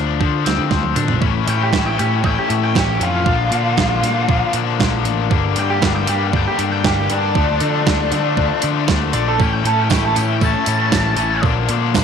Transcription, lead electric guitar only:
1.50 G5
1.63 G4
1.87 G5
1.99 G4
2.26 G5
2.39 G4
2.64 G5
2.79 G4
3.03 F4
5.59 G5
5.70 G4
5.95 G5
6.10 G4
6.36 G5
6.47 G4
6.72 G5
6.86 G4
7.12 D4
9.14 D5
9.28 A4
9.41 G5
9.54 G5
9.67 A4
9.82 G5
9.93 G5
10.05 A4
10.16 G5
10.45 A5

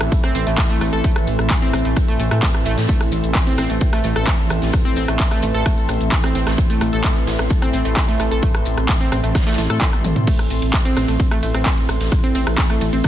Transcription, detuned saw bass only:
0.01 A1
0.35 A1
0.47 A1
0.81 A1
0.93 A1
1.27 A1
1.39 A1
1.74 A1
1.85 A1
2.20 A1
2.31 A2
2.66 A1
2.78 A2
3.12 A1
3.24 A1
3.58 A1
3.70 A1
4.04 A1
4.16 A1
4.50 A1
4.62 A1
4.97 A1
5.08 A1
5.43 A1
5.54 A1
5.89 A1
6.01 A1
6.35 A1
6.47 A1
6.81 A1
6.93 A1
7.27 A1
7.39 A1
7.74 A1
7.85 A1
8.20 A1
8.31 A1
8.66 A1
8.78 A1
9.12 A1
9.24 A1
9.58 A1
9.70 A2
10.04 A1
10.16 A2
10.50 A1
10.62 A1
10.97 A1
11.08 A1
11.43 A1
11.54 A1
11.89 A1
12.01 A1
12.35 A1
12.47 A1
12.81 A1
12.93 A1

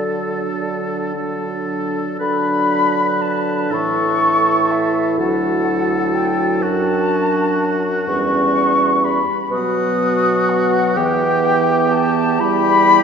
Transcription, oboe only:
Already playing: A4
1.15 A4
2.20 B4
3.71 A4
5.19 A4
6.63 F#4
9.51 F#4
10.97 G4
12.40 G4

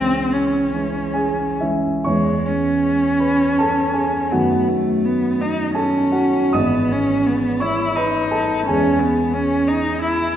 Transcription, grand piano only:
Already playing: C#2 E3 G#3 C#4
0.74 E3 G#3 C#4
1.14 G#4 G#5
1.60 E3 G#3 C#4 E4 E5
2.04 E2 E3 G#3 B3 C#5 C#6
3.20 B4 B5
3.58 A4 A5
3.94 G#4 G#5
4.32 F#2 D#3 A3 B3 F#4 F#5
5.75 A4 A5
6.12 F#4 F#5
6.53 G#1 E3 G#3 B3 D#5 D#6
7.60 C#5 C#6
7.97 B4 B5
8.31 A4 A5
8.67 E2 E3 G#3 B3 G#4 G#5

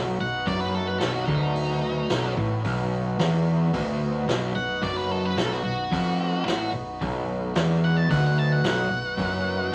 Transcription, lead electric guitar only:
0.21 F#5
0.47 D5
0.60 B4
0.75 A4
0.87 B4
0.99 A4
1.13 F#4
1.26 D#4
4.55 F#5
4.83 D5
4.97 B4
5.11 A4
5.25 B4
5.38 A4
5.52 F#4
5.64 F#4
7.84 F#5
7.97 A5
8.11 F#5
8.27 F#5
8.38 A5
8.52 F#5
8.66 F#5

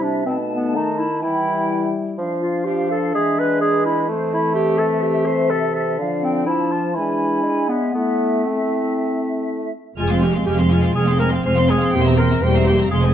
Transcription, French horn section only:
Already playing: G3 E4
0.27 A3 D#4
1.23 G3 E4
2.20 F3 D4
3.14 E3
4.09 C4
5.99 F3 D4
6.96 G#3 D4
7.96 A3 E4
8.46 A3 E4
9.99 G#3
10.97 C4
11.46 C4
12.43 G3
12.91 G#3

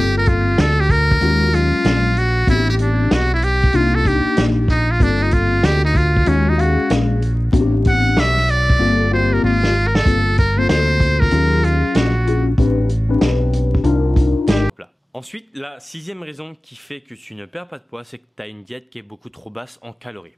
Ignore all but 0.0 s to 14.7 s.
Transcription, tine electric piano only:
Already playing: A#3 C4 F4 A4
1.20 G#3 C#4 F4 F#4
1.52 F#3 G#3 C#4 F4
2.47 B3 C4 D4 F#4
2.55 G4
3.73 A#3 D4 D#4 F4
4.04 A#3 D4 D#4 G4
4.99 A#3 C4 F4 A4
6.25 G#3 C#4 F4 F#4
6.57 G#3 C#4 F#4 F5
6.65 G#4
7.52 B3 C4 D4 F#4
7.61 G4
8.79 A#3 C4 F4 A4
9.10 A#3 C4 F4 F#4
9.19 G4
10.05 A#3 C4 F4 A4
10.57 A#3 C4 F4 A4
11.32 F#3 C#4 F4 G#4
12.26 C#4 F4 F#4 G#4
12.58 C4 D4 G4 B4
13.09 C4 D4 G4 B4
13.84 D4 D#4 F4 A#4

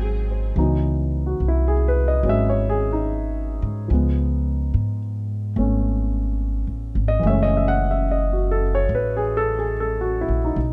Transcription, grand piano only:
Already playing: F#3 G#3 C4 D#4 F#4 C5
0.02 G#4
0.31 C5
0.57 E3 F#3 B3 D#4
1.26 F#4
1.48 E4
1.68 G#4
1.88 B4
2.08 D#5
2.23 F#3 G#3 C#4
2.29 E5
2.50 C#5
2.69 G#4
2.93 D#4
3.88 F3 G#3
3.93 B3
5.56 A3 B3 C#4
7.08 D#5
7.19 E3 G#3
7.26 A3 C#4 E5
7.43 D#5
7.57 E5
7.68 F#5
7.91 E5
8.11 D#5
8.33 F#4
8.51 A4
8.75 C#5
8.95 B4
9.17 G#4
9.37 A4
9.59 G#4
9.80 A4
10.01 F#4
10.21 E4
10.45 D#4

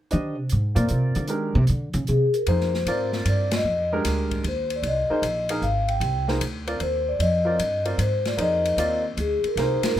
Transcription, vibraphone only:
2.08 G#4
2.34 A#4
2.48 C5
3.29 D5
3.56 D#5
4.48 C5
4.76 D5
4.87 D#5
5.63 F5
5.88 G5
6.80 A#4 C5
7.09 D5
7.21 D#5
8.01 C5
8.28 D5
8.41 D#5
9.20 G#4
9.48 A#4
9.61 C5
9.87 A#4

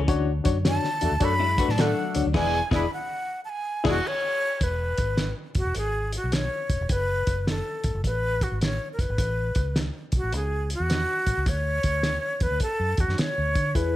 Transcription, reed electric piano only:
0.08 D3 D4 F#4 C#5
0.44 D4 F#4 C#5
0.65 D4 F#4 C#5
1.01 D4 F#4 E5
1.20 D4 F#4 C#5
1.59 D4 F#4 B4
1.78 D4 F#4 A4
2.16 D4 F#4 C#5
2.34 E3 E4 G#4 D5
2.72 E4 G#4 D5
3.84 E4 G#4 D5
13.75 E3 E4 G#4 B4

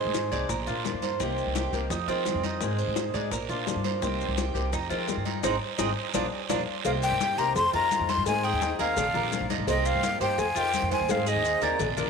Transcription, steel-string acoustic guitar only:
Already playing: D#3 G#3 C4 D#4 G#4
0.31 G#3 C4 D#4 G#4
0.50 muted steel-string acoustic guitar stroke
0.67 A#3 D4 F4
0.85 F3 A#3 D4 F4
1.20 C3 D#3 A#3 C4 G4
1.72 D#3 A#3 C4 G4
1.90 muted steel-string acoustic guitar stroke
2.08 D#3 G#3 C4 F4
2.26 D#3 G#3 C4 F4
2.61 D#3 G#3 C4 D#4 G#4
3.14 G#3 C4 D#4 G#4
3.32 muted steel-string acoustic guitar stroke
3.49 A#3 D4 F4
3.66 F3 A#3 D4 F4
4.01 C3 D#3 A#3 C4 G4
4.54 D#3 A#3 C4 G4
4.72 muted steel-string acoustic guitar stroke
4.90 D#3 G#3 C4 F4
5.07 D#3 G#3 C4 F4
5.43 G#3 C4 D#4
5.79 G#3 C4 D#4
6.14 F3 A#3 D4
6.50 F3 A#3 D4
6.84 C3 D#3 A#3 C4 G4
7.20 D#3 A#3 C4 G4
7.38 D#3 A#3 C4 G4
7.56 muted steel-string acoustic guitar stroke
7.73 D#3 G#3 C4 F4
7.91 D#3 G#3 F4
8.26 D#3 G#3 C4 D#4 G#4
8.62 G#3 C4 D#4 G#4
8.79 G#3 C4 D#4 G#4
8.96 muted steel-string acoustic guitar stroke
9.14 A#3 D4 F4
9.32 F3 A#3 D4 F4
9.67 C3 D#3 A#3 C4 G4
10.02 D#3 A#3 C4 G4
10.21 D#3 A#3 C4 G4
10.38 muted steel-string acoustic guitar stroke
10.55 D#3 G#3 C4 F4
10.73 D#3 G#3 C4 F4
11.09 D#3 G#3 C4 D#4 G#4
11.43 G#3 C4 D#4 G#4
11.62 G#3 C4 D#4 G#4
11.80 muted steel-string acoustic guitar stroke
11.97 A#3 D4 F4

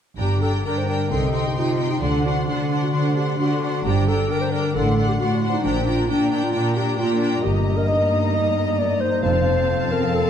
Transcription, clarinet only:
0.19 G4
0.42 A4
0.65 A#4
0.78 C5
0.89 A#4
1.11 A4
1.47 G4
1.58 F4
1.92 D#4
2.03 D4
2.26 F#4
2.48 D4
2.83 F#4
3.16 G4
3.40 F#4
3.86 G4
4.08 A4
4.32 A#4
4.41 C5
4.51 A#4
4.75 A4
5.08 G4
5.19 F#4
5.53 D#4
5.65 D4
5.88 F4
6.10 D4
6.43 F4
6.77 G4
6.99 F4
7.44 G4
7.77 A#4
7.88 D#5
8.34 D#5
8.78 D5
9.01 C5
9.23 C5
9.92 A#4
10.15 A4

